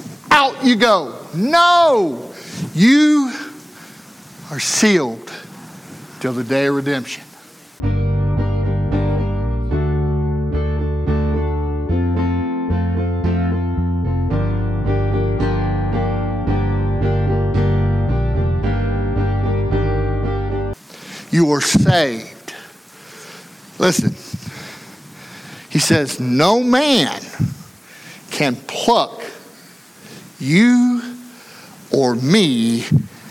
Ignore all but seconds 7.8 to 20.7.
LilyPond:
<<
  \new Staff \with { instrumentName = "Steel-string acoustic guitar" } { \time 4/4 \key g \minor \tempo 4 = 111 <g, d g bes d' bes'>4 <g bes d' bes'>8 <g bes d' bes'>8 <g, d g bes d' bes'>8 <g bes d' bes'>4 <d a d' fis' a'>8~ | <d a d' fis' a'>4 <a d' fis' a'>8 <d' fis' a'>8 <d a d' fis' a'>8 <d' fis' a'>4 <c' f' a'>8 | <f a c' f' a'>4 <a c' f' a'>8 <c' f' a'>8 <f a c' f' a'>8 <c' f' a'>4 <c' f' a'>8 | <g, d f bes d' g'>4 <f bes d' g'>8 <f bes d' g'>8 <g, d f bes d' g'>4 <f bes d' g'>4 |
<g, d f bes d' g'>4 <f bes d' g'>8 <f bes d' g'>8 <g, d f bes d' g'>4 <f bes d' g'>8 <f bes d' g'>8 | <g, ees g bes d' g'>4 <g bes d' g'>8 <g bes d' g'>8 <g, ees g bes d' g'>4 <g bes d' g'>8 <g bes d' g'>8 | }
  \new Staff \with { instrumentName = "Fingered electric bass" } { \clef bass \time 4/4 \key g \minor g,,4 g,,4 g,,4 bes,,8 d,8~ | d,4 d,4 d,4. f,8~ | f,8 r8 f,4 f,4 f,8 f,,8 | g,,4 g,,4 g,,2 |
g,,4 g,,4 g,,4 bes,,8 f,,8 | g,,4 g,,4 g,,2 | }
>>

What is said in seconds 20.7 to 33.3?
You are saved. Listen, he says, No man can pluck you or me